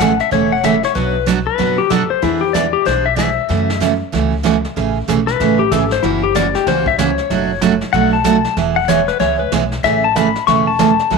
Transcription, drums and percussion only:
0.00 kick soft
0.00 snare medium
0.00 hi-hat pedal medium
0.20 snare soft
0.32 brush sweep soft
0.32 kick soft
0.32 snare soft
0.64 kick soft
0.64 snare medium
0.64 hi-hat pedal soft
0.83 snare soft
0.96 brush sweep medium
0.96 kick soft
0.96 snare soft
1.27 kick soft
1.27 snare medium
1.27 hi-hat pedal medium
1.59 brush sweep soft
1.59 kick soft
1.59 snare soft
1.91 kick soft
1.91 snare medium
1.91 hi-hat pedal medium
2.23 brush sweep soft
2.23 kick soft
2.23 snare soft
2.55 kick soft
2.55 snare medium
2.55 hi-hat pedal medium
2.86 brush sweep soft
2.86 kick soft
2.86 snare soft
3.18 kick soft
3.18 snare medium
3.18 hi-hat pedal medium
3.50 brush sweep medium
3.50 kick soft
3.50 snare soft
3.70 snare medium
3.81 kick soft
3.81 snare medium
3.81 hi-hat pedal medium
4.13 brush sweep soft
4.13 kick soft
4.13 snare soft
4.45 kick soft
4.45 snare medium
4.45 hi-hat pedal soft
4.64 snare soft
4.77 brush sweep soft
4.77 kick soft
4.77 snare soft
5.08 kick soft
5.08 snare medium
5.08 hi-hat pedal medium
5.28 snare soft
5.40 brush sweep soft
5.40 kick soft
5.40 snare soft
5.72 kick soft
5.72 snare medium
5.72 hi-hat pedal medium
5.91 snare soft
6.03 brush sweep soft
6.03 kick soft
6.03 snare soft
6.35 kick soft
6.35 snare medium
6.35 hi-hat pedal medium
6.54 snare soft
6.67 brush sweep soft
6.67 kick soft
6.67 snare soft
6.86 kick medium
6.98 kick soft
6.98 snare medium
6.98 hi-hat pedal medium
7.18 snare soft
7.30 brush sweep medium
7.30 kick soft
7.30 snare soft
7.61 kick soft
7.61 snare medium
7.61 hi-hat pedal medium
7.81 snare soft
7.93 brush sweep soft
7.93 kick soft
7.93 snare soft
8.25 kick soft
8.25 snare medium
8.25 hi-hat pedal medium
8.44 snare soft
8.57 brush sweep medium
8.57 kick soft
8.57 snare soft
8.89 kick soft
8.89 snare medium
8.89 hi-hat pedal medium
9.08 snare soft
9.20 brush sweep soft
9.20 kick soft
9.20 snare soft
9.52 kick soft
9.52 snare medium
9.52 hi-hat pedal medium
9.72 snare soft
9.84 brush sweep soft
9.84 kick soft
9.84 snare soft
10.16 kick soft
10.16 snare medium
10.16 hi-hat pedal medium
10.35 snare soft
10.48 brush sweep soft
10.48 kick soft
10.48 snare soft
10.79 kick soft
10.79 snare medium
10.79 hi-hat pedal medium
10.99 snare soft
11.11 brush sweep soft
11.11 kick soft
11.11 snare soft

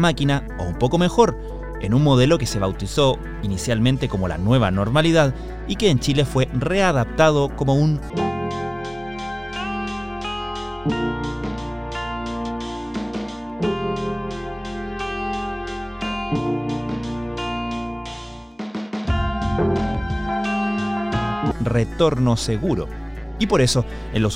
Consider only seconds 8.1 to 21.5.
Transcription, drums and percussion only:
8.17 open hi-hat medium
8.51 open hi-hat medium
8.85 open hi-hat medium
9.19 open hi-hat medium
9.53 open hi-hat medium
9.87 open hi-hat medium
10.21 open hi-hat medium
10.55 open hi-hat medium
10.89 open hi-hat medium
11.24 open hi-hat medium
11.44 snare soft
11.58 open hi-hat medium
11.92 open hi-hat medium
12.26 open hi-hat medium
12.45 closed hi-hat soft
12.60 open hi-hat medium
12.94 snare medium
12.94 open hi-hat medium
13.13 snare medium
13.13 open hi-hat medium
13.28 open hi-hat medium
13.62 open hi-hat medium
13.96 open hi-hat medium
14.31 open hi-hat medium
14.65 open hi-hat medium
14.99 open hi-hat medium
15.33 open hi-hat medium
15.67 open hi-hat medium
16.01 snare medium
16.01 open hi-hat medium
16.35 open hi-hat medium
16.69 open hi-hat medium
16.89 snare soft
17.03 open hi-hat medium
17.37 open hi-hat medium
17.71 open hi-hat medium
18.05 open hi-hat medium
18.59 snare soft
18.75 snare medium
18.93 snare medium
19.07 kick loud
19.07 open hi-hat medium
19.07 tabla na medium
19.26 tabla na soft
19.42 open hi-hat medium
19.42 tabla ge medium
19.60 tabla na medium
19.76 snare loud
19.76 open hi-hat medium
19.76 tabla na medium
19.94 kick loud
19.94 tabla na soft
20.10 kick loud
20.10 open hi-hat medium
20.29 tabla na medium
20.44 open hi-hat medium
20.44 tabla na medium
20.62 tabla na soft
20.77 open hi-hat medium
20.77 tabla ge medium
20.97 tabla na medium
21.12 snare loud
21.12 open hi-hat medium
21.12 tabla na medium
21.30 tabla na soft
21.46 kick medium
21.46 open hi-hat medium

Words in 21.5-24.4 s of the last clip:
retorno seguro. Y por eso, en los